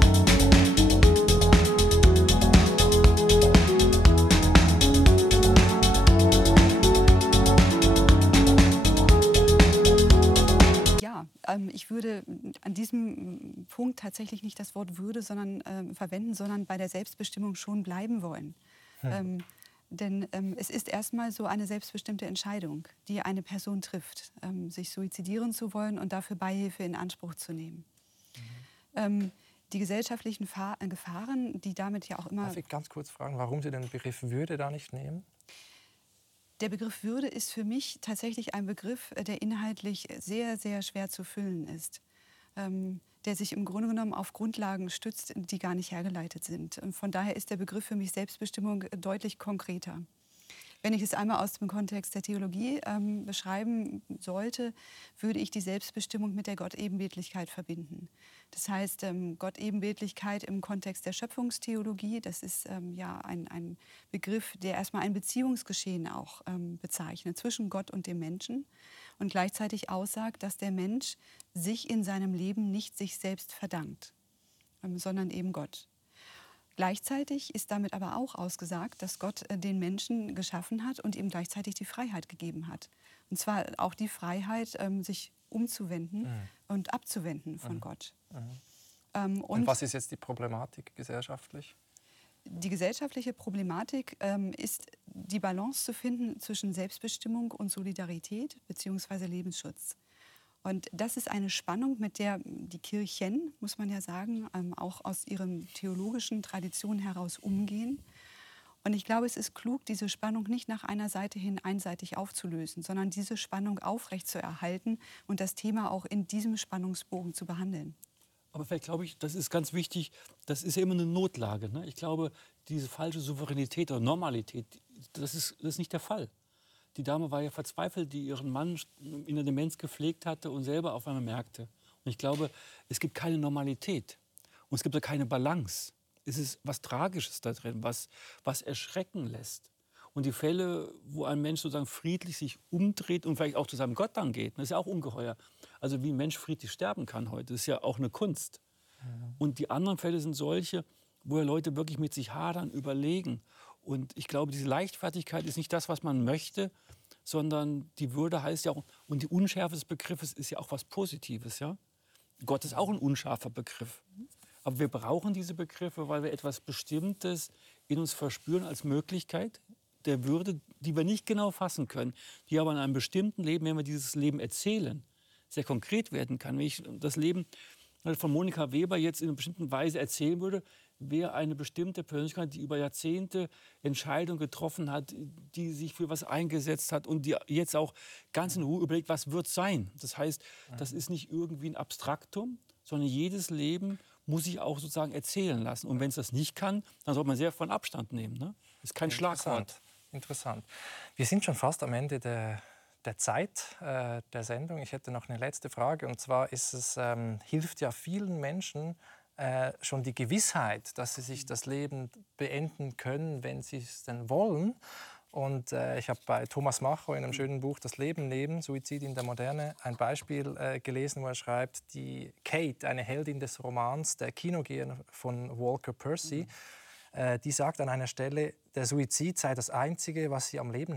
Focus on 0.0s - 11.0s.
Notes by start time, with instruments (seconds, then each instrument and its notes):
Already playing: analog synth pad F#3 A3 C#4 A4
0.02 fingered electric bass F#2, soft synth lead D#4, kick, closed hi-hat
0.14 closed hi-hat
0.27 fingered electric bass F#1, soft synth lead C#4, snare, closed hi-hat
0.40 fingered electric bass F#1, closed hi-hat
0.52 fingered electric bass F#2, kick, snare, closed hi-hat
0.65 closed hi-hat
0.77 fingered electric bass F#1, soft synth lead D#4, closed hi-hat
0.90 fingered electric bass F#1, closed hi-hat
1.03 fingered electric bass E2, analog synth pad E3 G#3 B3 G#4, soft synth lead G#4, kick, closed hi-hat
1.16 closed hi-hat
1.28 fingered electric bass E1, soft synth lead G#4, closed hi-hat
1.40 fingered electric bass E1, closed hi-hat
1.53 fingered electric bass E2, kick, snare, closed hi-hat
1.65 soft synth lead G#4, closed hi-hat
1.78 fingered electric bass E1, closed hi-hat
1.91 fingered electric bass E1, closed hi-hat
2.03 fingered electric bass E2, soft synth lead F#4, kick, closed hi-hat
2.16 closed hi-hat
2.29 fingered electric bass E1, closed hi-hat
2.41 fingered electric bass E1, soft synth lead F#4, closed hi-hat
2.53 fingered electric bass E2, kick, snare, closed hi-hat
2.66 closed hi-hat
2.78 fingered electric bass E1, soft synth lead G#4, closed hi-hat
2.92 fingered electric bass E1, closed hi-hat
3.04 fingered electric bass E2, kick, closed hi-hat
3.17 soft synth lead G#4, closed hi-hat
3.29 fingered electric bass E1, closed hi-hat
3.42 fingered electric bass E1, closed hi-hat
3.55 fingered electric bass E2, kick, snare, closed hi-hat
3.67 soft synth lead F#4, closed hi-hat
3.79 fingered electric bass E1, closed hi-hat
3.93 fingered electric bass E1, closed hi-hat
4.05 fingered electric bass E2, soft synth lead E4, kick, closed hi-hat
4.18 closed hi-hat
4.30 fingered electric bass E1, soft synth lead D#4, snare, closed hi-hat
4.43 fingered electric bass E1, closed hi-hat
4.55 fingered electric bass E2, kick, snare, closed hi-hat
4.68 closed hi-hat
4.81 fingered electric bass E1, soft synth lead C#4, closed hi-hat
4.93 fingered electric bass E1, closed hi-hat
5.06 fingered electric bass F#2, analog synth pad F#3 A3 C#4 A4, soft synth lead F#4, kick, closed hi-hat
5.18 closed hi-hat
5.31 fingered electric bass F#1, soft synth lead F#4, closed hi-hat
5.43 fingered electric bass F#1, closed hi-hat
5.56 fingered electric bass F#2, kick, snare, closed hi-hat
5.69 soft synth lead F#4, closed hi-hat
5.82 fingered electric bass F#1, closed hi-hat
5.94 fingered electric bass F#1, closed hi-hat
6.07 fingered electric bass F#2, soft synth lead E4, kick, closed hi-hat
6.19 closed hi-hat
6.32 fingered electric bass F#1, closed hi-hat
6.45 fingered electric bass F#1, soft synth lead E4, closed hi-hat
6.57 fingered electric bass F#2, kick, snare, closed hi-hat
6.69 closed hi-hat
6.82 fingered electric bass F#1, soft synth lead F#4, closed hi-hat
6.95 fingered electric bass F#1, closed hi-hat
7.08 fingered electric bass F#2, kick, closed hi-hat
7.20 soft synth lead F#4, closed hi-hat
7.33 fingered electric bass F#1, closed hi-hat
7.46 fingered electric bass F#1, closed hi-hat
7.58 fingered electric bass F#2, kick, snare, closed hi-hat
7.70 soft synth lead E4, closed hi-hat
7.82 fingered electric bass F#1, closed hi-hat
7.96 fingered electric bass F#1, closed hi-hat
8.08 fingered electric bass F#2, soft synth lead D#4, kick, closed hi-hat
8.22 closed hi-hat
8.33 fingered electric bass F#1, soft synth lead C#4, snare, closed hi-hat
8.46 fingered electric bass F#1, closed hi-hat
8.58 fingered electric bass F#2, kick, snare, closed hi-hat
8.72 closed hi-hat
8.84 fingered electric bass F#1, soft synth lead D#4, closed hi-hat
8.97 fingered electric bass F#1, closed hi-hat
9.09 fingered electric bass E2, analog synth pad E3 G#3 B3 G#4, soft synth lead G#4, kick, closed hi-hat
9.22 closed hi-hat
9.34 fingered electric bass E1, soft synth lead G#4, closed hi-hat
9.47 fingered electric bass E1, closed hi-hat
9.60 fingered electric bass E2, kick, snare, closed hi-hat
9.72 soft synth lead G#4, closed hi-hat
9.85 fingered electric bass E1, closed hi-hat
9.98 fingered electric bass E1, closed hi-hat
10.10 fingered electric bass E2, soft synth lead F#4, kick, closed hi-hat
10.22 closed hi-hat
10.35 fingered electric bass E1, closed hi-hat
10.48 fingered electric bass E1, soft synth lead F#4, closed hi-hat
10.60 fingered electric bass E2, kick, snare, closed hi-hat
10.74 closed hi-hat
10.86 fingered electric bass E1, soft synth lead G#4, closed hi-hat